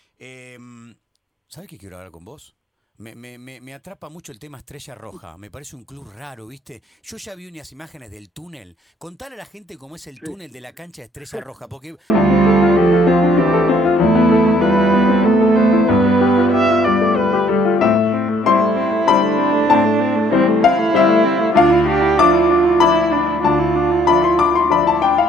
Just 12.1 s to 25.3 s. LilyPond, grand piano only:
\new Staff \with { instrumentName = "Grand piano" } { \time 3/4 \key a \minor \tempo 4 = 96 << { r2. | r2. | r2. | e''4 c'''4 b''4 |
a''4. f''8 e''4 | f''4 d'''4 b''4 | a''4 b''16 c'''16 d'''16 c'''16 b''16 a''16 g''16 f''16 | } \\ { d,16 c'16 a'16 f'16 g'16 f'16 c'16 d'16 c'16 a'16 c'16 f'16 | e,16 b16 a'16 e'16 f'16 e'16 b16 c'16 b16 a'16 b16 e'16 | g,16 g16 g'16 f'16 g'16 f'16 g16 a16 g16 g'16 g16 f'16 | a,4 <g e' c''>4 <g e' c''>4 |
a,4 <e g c''>4 <g e' c''>4 | d,4 <f d'' e''>4 <f e' d''>4 | d,4 <f d'' e''>4 <f d'' e''>4 | } >> }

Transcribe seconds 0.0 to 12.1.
Eh, ¿Sabes qué quiero hablar con vos? Me, me, me, me atrapa mucho el tema Estrella Roja. Me parece un club raro, ¿viste? Yo ya vi unas imágenes del túnel. Contale a la gente cómo es el túnel de la cancha de Estrella Roja, porque